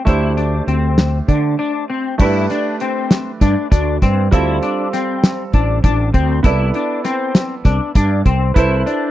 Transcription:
0.05 fretless electric bass D2, grand piano A3 D4 G4 C5, clean electric guitar E4, kick, closed hi-hat
0.37 clean electric guitar D4, closed hi-hat
0.67 fretless electric bass D2, clean electric guitar C4, closed hi-hat
0.98 snare, closed hi-hat
1.28 fretless electric bass D3, clean electric guitar D4, kick, closed hi-hat
1.59 clean electric guitar D4
1.90 clean electric guitar C4
2.18 fretless electric bass G2, grand piano A3 D4 G4 B4, clean electric guitar E4, kick, crash, shaker
2.50 clean electric guitar D4, snare, closed hi-hat
2.80 clean electric guitar C4, closed hi-hat
3.11 snare, closed hi-hat, shaker
3.41 fretless electric bass G2, clean electric guitar D4, kick, snare, closed hi-hat
3.71 fretless electric bass D2, clean electric guitar D4, kick, snare, closed hi-hat, shaker
4.02 fretless electric bass G2, clean electric guitar C4, kick, snare, closed hi-hat
4.31 fretless electric bass D2, grand piano G3 C4 F4 A4, clean electric guitar E4, kick, closed hi-hat, shaker
4.63 clean electric guitar D4, closed hi-hat
4.93 clean electric guitar C4, snare, closed hi-hat
5.24 snare, closed hi-hat, shaker
5.53 fretless electric bass A1, clean electric guitar D4, kick, closed hi-hat
5.84 fretless electric bass A1, clean electric guitar D4, kick, closed hi-hat, shaker
6.14 fretless electric bass D2, clean electric guitar C4, kick, closed hi-hat
6.43 fretless electric bass C2, grand piano B3 E4 A4 D5, clean electric guitar E4, kick, closed hi-hat, shaker
6.74 clean electric guitar D4, closed hi-hat
7.05 clean electric guitar C4, snare, closed hi-hat
7.35 snare, closed hi-hat, shaker
7.65 fretless electric bass C2, clean electric guitar D4, kick, snare, closed hi-hat
7.95 fretless electric bass G2, clean electric guitar D4, kick, snare, closed hi-hat, shaker
8.25 fretless electric bass C2, clean electric guitar C4, kick, closed hi-hat
8.54 fretless electric bass C2, grand piano E4 A4 B4 C5, clean electric guitar E4, kick, closed hi-hat, shaker
8.86 clean electric guitar D4, closed hi-hat, shaker

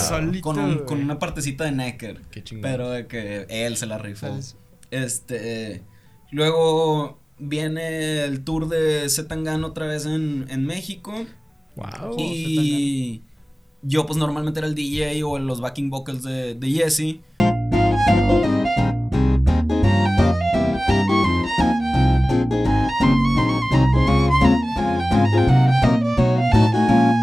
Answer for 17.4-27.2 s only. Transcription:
Already playing: upright bass A#1
17.71 upright bass G#1, steel-string acoustic guitar F3 G#3 D#4 F4 C5, violin F5
17.94 violin G#5
18.06 upright bass G1, steel-string acoustic guitar F3 G#3 D#4 F4 C5, violin F5
18.29 steel-string acoustic guitar D#4 F4 C5
18.42 upright bass G#1, steel-string acoustic guitar D#3 G3 C4 D#4 G#4, violin D#5
18.63 violin F5, muted upright bass stroke
18.76 upright bass A#1, steel-string acoustic guitar D#3 G3 C4 D#4 G#4
19.12 upright bass C2, steel-string acoustic guitar D#3 G3 C4 D#4 G#4
19.46 upright bass D#2, steel-string acoustic guitar D#3 G3 C4 D#4 G#4
19.69 steel-string acoustic guitar C4 D#4 G#4
19.82 upright bass G2, steel-string acoustic guitar C#3 F3 A#3 F4 G4, violin A#5
20.05 violin G5
20.17 upright bass F2, steel-string acoustic guitar C#3 F3 A#3 F4 G4, violin D#5
20.41 violin F5
20.53 upright bass E2, steel-string acoustic guitar C3 G3 A#3 E4 G4, violin E5
20.74 violin G5, muted upright bass stroke
20.88 upright bass G2, steel-string acoustic guitar C3 G3 A#3 E4 G4, violin A#5
21.09 steel-string acoustic guitar A#3 E4 G4, violin C#6
21.23 upright bass F2, steel-string acoustic guitar F3 C4 D#4 G#4, violin C6
21.45 violin A#5, muted upright bass stroke
21.58 upright bass D#2, steel-string acoustic guitar F3 C4 D#4 G#4, violin G#5
21.83 violin G5
21.93 upright bass C2, steel-string acoustic guitar F3 C4 D#4 G#4
22.29 upright bass A#1, steel-string acoustic guitar F3 C4 D#4 G#4
22.51 steel-string acoustic guitar C4 D#4 G#4
22.64 upright bass G#1, steel-string acoustic guitar D#3 F#3 C4 D#4 G#4, violin G#5
22.87 violin A#5, muted upright bass stroke
23.00 upright bass F#1, steel-string acoustic guitar D#3 F#3 C4 D#4 G#4, violin C6
23.24 violin C#6
23.35 upright bass A#1, steel-string acoustic guitar D#3 F#3 C4 D#4 G#4, violin C6
23.49 violin C#6
23.62 violin C6
23.71 upright bass C2, steel-string acoustic guitar D#3 F#3 C4 D#4 G#4, violin A#5
23.94 steel-string acoustic guitar C4 D#4 G#4, violin C6
24.06 upright bass C#2, steel-string acoustic guitar C#3 G#3 C4 F4 G#4, violin C#6
24.31 violin C6
24.41 upright bass D#2, steel-string acoustic guitar C#3 G#3 C4 F4 G#4, violin A#5
24.65 violin A5
24.76 upright bass F2, steel-string acoustic guitar C#3 G#3 C4 F4 G#4, violin G#5
25.00 violin G5
25.11 upright bass G#2, steel-string acoustic guitar C#3 G#3 C4 F4 G#4, violin G#5
25.25 violin A#5
25.33 steel-string acoustic guitar C4 F4 G#4
25.37 violin G5
25.47 upright bass C3, steel-string acoustic guitar C3 F#3 A#3 D#4 A#4, violin F#5
25.69 violin G5
25.82 upright bass A#2, steel-string acoustic guitar C3 F#3 A#3 D#4 A#4, violin D#5
26.04 violin D5
26.17 upright bass B2, steel-string acoustic guitar B2 F#3 A3 D#4 F#4, violin C#5
26.39 violin F5
26.52 upright bass A2, steel-string acoustic guitar B2 F#3 A3 D#4 F#4, violin A5
26.74 steel-string acoustic guitar A3 D#4 F#4, violin G#5
26.88 upright bass A#2, steel-string acoustic guitar F3 G#3 C#4 F4 A#4

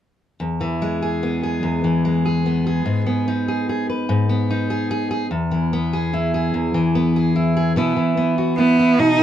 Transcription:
0.40 steel-string acoustic guitar E2
0.61 steel-string acoustic guitar E3
0.82 steel-string acoustic guitar G#3
1.02 steel-string acoustic guitar G#4
1.23 steel-string acoustic guitar B3
1.43 steel-string acoustic guitar G#4
1.63 steel-string acoustic guitar E2
1.84 steel-string acoustic guitar E3
2.05 steel-string acoustic guitar G#3
2.25 steel-string acoustic guitar G#4
2.46 steel-string acoustic guitar B3
2.67 steel-string acoustic guitar G#4
2.86 steel-string acoustic guitar G#2
3.06 steel-string acoustic guitar B3
3.28 steel-string acoustic guitar D#4
3.48 steel-string acoustic guitar G#4
3.69 steel-string acoustic guitar G#4
3.89 steel-string acoustic guitar B4
4.09 steel-string acoustic guitar G#2
4.29 steel-string acoustic guitar B3
4.50 steel-string acoustic guitar D#4
4.70 steel-string acoustic guitar G#4
4.91 steel-string acoustic guitar G#4
5.11 steel-string acoustic guitar G#4
5.31 steel-string acoustic guitar E2
5.51 steel-string acoustic guitar E3
5.73 steel-string acoustic guitar B3
5.93 steel-string acoustic guitar G#4
6.13 steel-string acoustic guitar E4
6.34 steel-string acoustic guitar G#4
6.54 steel-string acoustic guitar E2
6.74 steel-string acoustic guitar E3
6.95 steel-string acoustic guitar B3
7.16 steel-string acoustic guitar G#4
7.36 steel-string acoustic guitar E4
7.57 steel-string acoustic guitar G#4
7.76 steel-string acoustic guitar B2 E3 B3 E4
7.96 steel-string acoustic guitar E3
8.17 steel-string acoustic guitar B3
8.38 steel-string acoustic guitar F#4
8.58 cello B3, steel-string acoustic guitar E4
8.79 steel-string acoustic guitar E4
8.99 steel-string acoustic guitar B2, cello D#4
9.18 steel-string acoustic guitar D#3

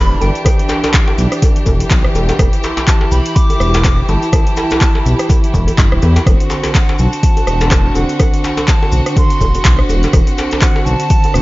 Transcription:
Already playing: detuned saw bass E1, string section E3 D4 G4, flute B5
0.21 detuned saw bass G1, flute G5, djembe tone, maracas
0.35 closed hi-hat, maracas
0.45 kick, cross-stick, closed hi-hat, djembe bass, maracas
0.59 closed hi-hat
0.69 djembe slap, maracas
0.84 closed hi-hat, djembe slap, djembe tone, maracas
0.94 kick, clap, closed hi-hat, maracas
1.08 djembe slap
1.18 detuned saw bass B1, maracas
1.32 cross-stick, closed hi-hat, maracas
1.42 kick, closed hi-hat, djembe tone, maracas
1.56 closed hi-hat
1.66 detuned saw bass E1, kick, djembe tone, djembe bass, maracas
1.80 closed hi-hat, djembe tone, maracas
1.91 detuned saw bass B1, kick, clap, closed hi-hat, maracas
2.04 cross-stick
2.15 detuned saw bass E1, djembe tone, maracas
2.29 closed hi-hat, djembe slap, maracas
2.39 detuned saw bass E1, string section E4, kick, cross-stick, closed hi-hat, djembe bass, maracas
2.53 closed hi-hat
2.63 djembe slap, maracas
2.77 closed hi-hat, djembe slap, djembe tone, maracas
2.88 flute A5, kick, clap, closed hi-hat, maracas
3.01 djembe slap
3.12 detuned saw bass B1, flute B5, maracas
3.25 closed hi-hat, maracas
3.36 flute D6, kick, closed hi-hat, maracas
3.50 closed hi-hat, djembe tone
3.60 detuned saw bass E1, cross-stick, maracas
3.74 closed hi-hat, djembe slap, maracas
3.84 kick, cross-stick, clap, closed hi-hat, djembe tone, maracas
4.09 detuned saw bass G1, flute A5, djembe tone, maracas
4.22 closed hi-hat, maracas
4.33 kick, cross-stick, closed hi-hat, djembe bass, maracas
4.47 closed hi-hat
4.57 djembe slap, maracas
4.70 closed hi-hat, djembe slap, djembe tone, maracas
4.81 kick, clap, closed hi-hat, maracas
4.95 djembe slap
5.06 detuned saw bass B1, maracas
5.19 cross-stick, closed hi-hat, maracas
5.29 kick, closed hi-hat, djembe tone, maracas
5.44 closed hi-hat
5.54 detuned saw bass E1, kick, djembe tone, djembe bass, maracas
5.67 closed hi-hat, djembe tone, maracas
5.78 detuned saw bass G1, kick, clap, closed hi-hat, maracas
5.92 detuned saw bass D1, cross-stick
6.02 detuned saw bass E2, djembe tone, maracas
6.16 closed hi-hat, djembe slap, maracas
6.26 detuned saw bass E1, string section D3 C4 F#4, kick, cross-stick, closed hi-hat, djembe bass, maracas
6.40 closed hi-hat
6.50 djembe slap, maracas
6.63 closed hi-hat, djembe slap, djembe tone, maracas
6.75 flute F#5, kick, clap, closed hi-hat
6.89 djembe slap
6.99 detuned saw bass B1, flute A5, maracas
7.13 closed hi-hat, maracas
7.23 kick, closed hi-hat, maracas
7.37 closed hi-hat, djembe tone
7.47 detuned saw bass E1, cross-stick, maracas
7.61 closed hi-hat, djembe slap, maracas
7.71 kick, cross-stick, clap, closed hi-hat, djembe tone, maracas
7.95 detuned saw bass E1, flute F#5, djembe tone, maracas
8.09 closed hi-hat, maracas
8.20 kick, cross-stick, closed hi-hat, djembe bass, maracas
8.34 closed hi-hat
8.44 djembe slap, maracas
8.57 closed hi-hat, djembe slap, djembe tone, maracas
8.68 flute A5, kick, clap, closed hi-hat, maracas
8.83 djembe slap
8.92 detuned saw bass B1, maracas
9.06 cross-stick, closed hi-hat, maracas
9.16 flute C6, kick, closed hi-hat, djembe tone, maracas
9.30 closed hi-hat
9.41 detuned saw bass E1, kick, djembe tone, djembe bass, maracas
9.55 closed hi-hat, djembe tone, maracas
9.65 detuned saw bass B1, kick, clap, closed hi-hat
9.79 cross-stick
9.89 detuned saw bass E1, djembe tone, maracas
10.03 closed hi-hat, djembe slap, maracas
10.13 detuned saw bass E1, kick, cross-stick, closed hi-hat, djembe bass, maracas
10.27 closed hi-hat
10.38 djembe slap, maracas
10.51 closed hi-hat, djembe slap, djembe tone, maracas
10.61 flute F#5, kick, clap, closed hi-hat
10.76 djembe slap
10.85 detuned saw bass B1, flute A5, maracas
11.00 closed hi-hat, maracas
11.10 kick, closed hi-hat, maracas
11.24 closed hi-hat, djembe tone
11.34 detuned saw bass E1, cross-stick, maracas

